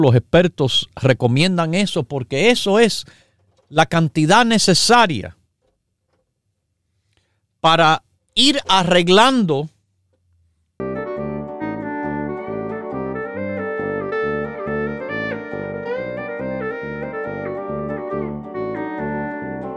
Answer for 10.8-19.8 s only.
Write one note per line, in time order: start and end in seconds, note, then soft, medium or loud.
10.80 10.99 C2 medium
10.80 10.94 G3 medium
10.80 10.94 G4 medium
10.95 11.21 G3 medium
10.95 11.06 A#3 medium
10.95 11.06 D4 medium
10.95 11.05 A4 medium
11.06 11.16 F#4 medium
11.17 11.43 D2 medium
11.17 11.47 F#3 medium
11.17 11.33 A3 medium
11.17 11.33 D4 medium
11.17 11.37 G4 medium
11.48 11.79 F#3 medium
11.48 11.65 A3 medium
11.48 11.65 D4 medium
11.60 11.87 A1 medium
11.60 11.74 D#4 loud
11.76 11.84 D#4 medium
11.81 12.02 F#3 medium
11.81 11.93 A3 medium
11.81 11.93 D4 medium
11.81 12.26 D4 medium
12.03 12.30 D2 medium
12.03 12.36 F#3 medium
12.03 12.20 A3 medium
12.03 12.21 D4 medium
12.28 12.41 F#4 medium
12.37 12.68 F#3 medium
12.37 12.53 A3 medium
12.37 12.53 D4 medium
12.37 12.74 G4 medium
12.47 12.73 A1 medium
12.69 12.96 F#3 medium
12.69 12.80 A3 medium
12.69 12.81 D4 medium
12.69 12.83 A4 medium
12.82 12.92 F#4 medium
12.90 13.18 C2 medium
12.90 13.21 G3 medium
12.90 13.07 C4 medium
12.90 13.07 D#4 medium
12.90 13.12 G4 medium
13.14 13.28 A4 medium
13.23 13.56 G3 medium
13.23 13.40 C4 soft
13.23 13.41 D4 medium
13.23 13.38 A#4 medium
13.35 13.61 G2 medium
13.35 13.60 C5 medium
13.57 13.77 G3 medium
13.57 13.68 C4 medium
13.57 13.68 D#4 medium
13.57 14.03 A4 medium
13.78 14.04 G1 loud
13.78 14.11 G3 medium
13.78 13.95 A#3 medium
13.78 13.96 D4 medium
14.01 14.11 G4 medium
14.12 14.41 G3 medium
14.12 14.28 A#3 medium
14.12 14.28 D4 medium
14.12 14.46 A4 loud
14.23 14.48 D2 medium
14.42 14.70 G3 medium
14.42 14.55 A#3 medium
14.42 14.55 D4 medium
14.42 14.57 A#4 medium
14.56 14.69 G4 medium
14.66 14.92 D2 medium
14.66 14.96 F#3 medium
14.66 14.82 A3 medium
14.66 14.83 D4 medium
14.66 14.88 A4 loud
14.87 14.98 A#4 medium
14.98 15.29 F#3 medium
14.98 15.15 A3 medium
14.98 15.15 D4 medium
14.98 15.11 C5 medium
15.09 15.35 A1 medium
15.09 15.33 D5 loud
15.31 15.57 F#3 medium
15.31 15.41 A3 medium
15.31 15.42 D4 medium
15.31 15.73 A#4 loud
15.51 15.78 G1 loud
15.51 15.85 G3 medium
15.51 15.68 B3 medium
15.51 15.69 D4 medium
15.74 15.84 A#4 medium
15.85 16.16 G3 medium
15.85 16.01 B3 medium
15.85 16.02 D4 medium
15.85 16.19 C5 loud
15.96 16.22 B1 medium
16.17 16.36 G3 medium
16.17 16.28 B3 medium
16.17 16.28 D4 medium
16.17 16.28 D5 medium
16.28 16.42 A#4 medium
16.37 16.65 C2 medium
16.37 16.68 G3 medium
16.37 16.55 C4 medium
16.37 16.55 D#4 medium
16.37 16.63 C5 medium
16.61 16.72 A4 medium
16.69 17.00 G3 medium
16.69 16.86 C4 medium
16.69 16.87 D#4 medium
16.69 17.04 A#4 loud
16.82 17.08 D2 medium
17.01 17.22 G3 medium
17.01 17.13 C4 medium
17.01 17.14 D#4 medium
17.01 17.12 C5 medium
17.13 17.26 A4 medium
17.23 17.51 G1 medium
17.23 17.54 G3 medium
17.23 17.40 A#3 medium
17.23 17.41 D4 medium
17.23 17.47 A#4 medium
17.46 17.59 F#4 medium
17.55 17.87 G3 medium
17.55 17.72 A#3 medium
17.55 17.73 D4 medium
17.55 17.89 G4 medium
17.69 17.94 D2 medium
17.89 18.16 G3 medium
17.89 18.00 A#3 medium
17.89 18.00 D4 medium
17.89 17.99 A4 medium
17.98 18.09 F#4 medium
18.10 18.38 D2 medium
18.10 18.43 F#3 medium
18.10 18.27 A3 medium
18.10 18.27 D4 medium
18.10 18.30 G4 medium
18.43 18.74 F#3 medium
18.43 18.59 A3 soft
18.43 18.60 D4 medium
18.54 18.80 A1 medium
18.54 18.77 F#4 medium
18.75 18.96 F#3 medium
18.75 18.86 A3 medium
18.75 18.87 D4 medium
18.75 19.01 D#4 medium
18.98 19.24 D2 medium
18.98 19.29 F#3 medium
18.98 19.14 A3 medium
18.98 19.14 D4 medium
18.98 19.63 D4 medium
19.30 19.60 F#3 medium
19.30 19.47 A3 soft
19.30 19.47 D4 medium
19.41 19.67 C2 medium
19.61 19.77 F#3 medium
19.61 19.73 A3 medium
19.61 19.73 C4 medium